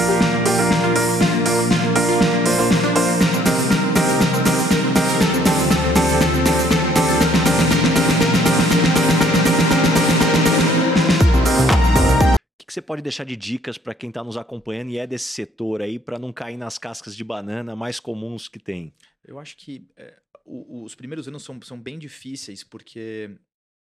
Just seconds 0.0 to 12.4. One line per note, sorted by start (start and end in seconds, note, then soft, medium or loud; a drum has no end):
0.00 3.17 A#2 medium
0.00 3.17 F3 medium
0.00 0.43 A#3 medium
0.00 0.43 D4 medium
0.00 3.17 D4 medium
0.00 0.43 F4 medium
0.00 0.43 A#4 loud
0.00 5.17 A#4 medium
0.09 0.18 G4 medium
0.21 0.31 A#3 medium
0.21 snare medium
0.34 0.43 A#3 medium
0.46 0.56 A#3 medium
0.46 0.56 D4 medium
0.46 0.56 F4 medium
0.46 0.56 G4 loud
0.46 open hi-hat loud
0.59 0.68 A#3 medium
0.59 0.93 A#3 medium
0.59 0.93 D4 medium
0.59 0.93 F4 medium
0.59 0.93 A#4 medium
0.71 0.81 A#3 medium
0.71 snare medium
0.84 0.93 F4 medium
0.96 1.06 A#3 medium
0.96 1.03 A#3 medium
0.96 1.03 D4 medium
0.96 1.03 F4 medium
0.96 1.03 A#4 medium
0.96 open hi-hat loud
1.09 1.18 A#3 medium
1.20 1.31 F4 medium
1.20 snare medium
1.34 1.43 A#3 medium
1.46 1.56 A#3 medium
1.46 1.57 A#3 medium
1.46 1.57 D4 medium
1.46 1.57 F4 medium
1.46 1.57 A#4 medium
1.46 open hi-hat loud
1.59 1.68 A#3 medium
1.70 1.81 F4 medium
1.70 snare medium
1.84 1.93 A#3 medium
1.95 2.06 A#3 medium
1.95 2.43 A#3 medium
1.95 2.43 D4 medium
1.95 2.43 F4 medium
1.95 2.43 A#4 loud
1.95 open hi-hat loud
2.09 2.18 F4 medium
2.20 2.31 A#3 medium
2.20 snare medium
2.34 2.43 A#3 medium
2.46 2.56 A#3 medium
2.46 2.56 D4 medium
2.46 2.56 F4 medium
2.46 2.56 C5 medium
2.46 open hi-hat loud
2.59 2.65 A#3 medium
2.59 2.68 A#3 medium
2.59 2.65 D4 medium
2.59 2.65 F4 medium
2.59 2.65 C5 medium
2.70 2.81 A#3 medium
2.70 snare medium
2.84 2.93 D4 medium
2.95 3.06 A#3 medium
2.95 3.07 A#3 medium
2.95 3.07 D4 medium
2.95 3.07 F4 medium
2.95 3.07 C5 loud
2.95 open hi-hat loud
3.09 3.18 A#3 medium
3.21 5.19 C3 medium
3.21 5.19 G3 medium
3.21 5.19 D#4 medium
3.21 3.31 A#4 medium
3.21 snare medium
3.21 riser medium
3.21 shaker soft
3.34 3.43 C4 medium
3.34 shaker soft
3.45 3.56 C4 medium
3.45 3.57 C4 medium
3.45 3.57 D#4 medium
3.45 3.57 G4 medium
3.45 3.57 A#4 medium
3.45 snare medium
3.45 open hi-hat loud
3.45 shaker medium
3.59 3.68 C4 medium
3.59 shaker soft
3.70 3.81 A#4 medium
3.70 snare medium
3.70 shaker soft
3.84 3.93 C4 medium
3.95 4.06 C4 medium
3.95 4.19 C4 medium
3.95 4.19 D#4 medium
3.95 4.19 G4 medium
3.95 4.19 A#4 medium
3.95 snare medium
3.95 open hi-hat loud
3.95 shaker medium
4.09 4.18 A#4 medium
4.09 shaker soft
4.21 4.31 A#4 medium
4.21 snare medium
4.21 shaker soft
4.34 4.43 C4 medium
4.34 shaker soft
4.45 4.57 C4 medium
4.45 4.56 C4 medium
4.45 4.57 D#4 medium
4.45 4.57 G4 medium
4.45 4.57 A#4 medium
4.45 snare medium
4.45 open hi-hat loud
4.45 shaker medium
4.59 4.68 C4 medium
4.59 shaker soft
4.71 4.81 A#4 medium
4.71 snare medium
4.71 shaker soft
4.84 4.93 C4 medium
4.95 5.06 C4 medium
4.95 5.19 C4 medium
4.95 5.19 D#4 medium
4.95 5.19 G4 medium
4.95 5.19 A#4 loud
4.95 snare medium
4.95 open hi-hat loud
4.95 shaker medium
5.09 5.18 A#4 medium
5.09 shaker soft
5.20 7.19 D2 medium
5.20 7.19 D3 medium
5.20 7.19 F4 medium
5.20 5.31 A4 medium
5.20 7.19 C5 medium
5.20 snare medium
5.20 shaker soft
5.34 5.43 C4 medium
5.34 shaker soft
5.46 5.57 C4 medium
5.46 5.56 C4 medium
5.46 5.57 D4 medium
5.46 5.57 G4 medium
5.46 5.57 A4 medium
5.46 snare medium
5.46 open hi-hat loud
5.46 shaker medium
5.59 5.68 C4 medium
5.59 shaker soft
5.71 5.81 A4 medium
5.71 snare medium
5.71 shaker soft
5.84 5.93 C4 medium
5.95 6.19 C4 medium
5.95 6.06 C4 medium
5.95 6.19 D4 medium
5.95 6.19 G4 medium
5.95 6.19 A4 loud
5.95 snare medium
5.95 open hi-hat loud
5.95 shaker medium
6.09 6.18 A4 medium
6.09 shaker soft
6.21 6.31 A4 medium
6.21 snare medium
6.21 shaker soft
6.34 6.43 C4 medium
6.34 shaker soft
6.45 6.57 C4 medium
6.45 6.56 C4 medium
6.45 6.57 D4 medium
6.45 6.57 G4 medium
6.45 6.57 A4 medium
6.45 snare medium
6.45 open hi-hat loud
6.45 shaker medium
6.59 6.68 C4 medium
6.59 shaker soft
6.71 6.81 A4 medium
6.71 snare medium
6.71 shaker soft
6.84 6.93 C4 medium
6.96 7.06 C4 medium
6.96 7.19 C4 medium
6.96 7.19 D4 medium
6.96 7.19 G4 medium
6.96 7.19 A4 loud
6.96 snare medium
6.96 open hi-hat loud
6.96 shaker medium
7.09 7.18 A4 medium
7.09 shaker soft
7.21 10.67 A#2 medium
7.21 10.67 F3 medium
7.21 10.67 D4 medium
7.21 7.31 A#4 medium
7.21 10.67 A#4 medium
7.21 snare medium
7.21 shaker soft
7.34 7.43 C4 medium
7.34 snare medium
7.34 shaker soft
7.45 7.57 C4 medium
7.45 7.56 C4 medium
7.45 7.57 D4 medium
7.45 7.57 G4 medium
7.45 7.57 A#4 medium
7.45 snare medium
7.45 open hi-hat loud
7.45 shaker medium
7.59 7.68 C4 medium
7.59 snare medium
7.59 shaker soft
7.71 7.81 A#4 loud
7.71 snare medium
7.71 shaker soft
7.84 7.93 C4 medium
7.84 snare medium
7.95 8.06 C4 medium
7.95 8.07 C4 medium
7.95 8.07 D4 medium
7.95 8.07 G4 medium
7.95 8.07 A#4 medium
7.95 snare medium
7.95 open hi-hat loud
7.95 shaker medium
8.09 8.18 C4 medium
8.09 snare medium
8.09 shaker soft
8.20 8.31 A#4 loud
8.20 snare medium
8.20 shaker soft
8.34 8.43 C4 medium
8.34 snare medium
8.34 shaker soft
8.45 8.56 C4 medium
8.45 8.57 C4 medium
8.45 8.57 D4 medium
8.45 8.57 G4 medium
8.45 8.57 A#4 medium
8.45 snare loud
8.45 open hi-hat loud
8.45 shaker medium
8.59 8.68 C4 medium
8.59 snare medium
8.59 shaker soft
8.71 8.81 A#4 medium
8.71 snare loud
8.71 shaker soft
8.84 8.93 C4 medium
8.84 snare medium
8.95 9.07 C4 medium
8.95 9.06 C4 medium
8.95 9.07 D4 medium
8.95 9.07 G4 medium
8.95 9.07 A#4 medium
8.95 snare loud
8.95 open hi-hat loud
8.95 shaker medium
9.09 9.18 C4 medium
9.09 snare medium
9.09 shaker soft
9.20 9.32 C4 medium
9.20 9.32 D4 medium
9.20 9.32 G4 medium
9.20 9.32 A#4 medium
9.20 9.31 A#4 loud
9.20 snare loud
9.20 shaker soft
9.34 9.43 C4 medium
9.34 snare medium
9.34 shaker soft
9.45 9.57 C4 medium
9.45 9.57 D4 medium
9.45 9.57 G4 medium
9.45 9.57 A#4 medium
9.45 9.56 A#4 loud
9.45 snare loud
9.45 open hi-hat loud
9.45 shaker medium
9.59 9.68 C4 medium
9.59 snare medium
9.59 shaker soft
9.71 9.82 C4 medium
9.71 9.82 D4 medium
9.71 9.82 G4 medium
9.71 9.81 A#4 loud
9.71 9.82 A#4 medium
9.71 snare loud
9.71 shaker soft
9.84 9.93 C4 medium
9.84 snare medium
9.84 shaker soft
9.95 10.07 C4 medium
9.95 10.07 D4 medium
9.95 10.07 G4 medium
9.95 10.07 A#4 medium
9.95 10.06 A#4 loud
9.95 snare loud
9.95 open hi-hat loud
9.95 shaker medium
10.09 10.18 C4 medium
10.09 snare loud
10.09 shaker soft
10.20 10.32 C4 medium
10.20 10.32 D4 medium
10.20 10.32 G4 medium
10.20 10.31 A#4 loud
10.20 10.32 A#4 medium
10.20 snare loud
10.20 swell medium
10.20 shaker soft
10.34 10.43 C4 medium
10.34 snare medium
10.34 shaker soft
10.45 10.57 C4 medium
10.45 10.57 D4 medium
10.45 10.57 G4 medium
10.45 10.56 A#4 loud
10.45 10.57 A#4 medium
10.45 snare loud
10.45 open hi-hat loud
10.45 shaker medium
10.59 10.68 C4 medium
10.59 snare medium
10.59 shaker soft
10.96 snare medium
11.09 snare medium
11.21 12.37 C3 medium
11.21 12.37 G3 medium
11.21 12.37 A#3 medium
11.21 12.37 D#4 medium
11.21 11.31 A#4 loud
11.21 kick loud
11.21 downlifter medium
11.21 shaker soft
11.34 11.44 C2 medium
11.34 11.43 C4 medium
11.34 shaker soft
11.46 11.56 C4 medium
11.46 11.57 C4 medium
11.46 11.57 D#4 medium
11.46 11.57 G4 medium
11.46 11.57 A#4 medium
11.46 open hi-hat loud
11.46 shaker medium
11.59 11.69 C2 medium
11.59 11.68 C4 medium
11.59 shaker soft
11.70 11.81 A#4 loud
11.70 12.22 A#5 loud
11.70 12.17 A#5 loud
11.70 kick loud
11.70 clap loud
11.70 shaker soft
11.84 11.93 C4 medium
11.84 shaker soft
11.96 12.07 G1 loud
11.96 12.06 C4 medium
11.96 12.37 C4 medium
11.96 12.37 D#4 medium
11.96 12.37 G4 medium
11.96 12.37 A#4 loud
11.96 kick medium
11.96 open hi-hat loud
11.96 shaker medium
12.09 12.19 C2 medium
12.09 12.18 A#4 medium
12.09 shaker soft
12.21 12.31 C4 medium
12.21 12.35 G5 loud
12.21 12.33 G5 loud
12.21 kick loud
12.21 shaker soft
12.34 12.37 C2 medium
12.34 12.37 C4 medium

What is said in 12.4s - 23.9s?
que você pode deixar de dicas para quem está nos acompanhando e é desse setor aí, para não cair nas cascas de banana mais comuns que tem? Eu acho que é, os primeiros anos são, são bem difíceis, porque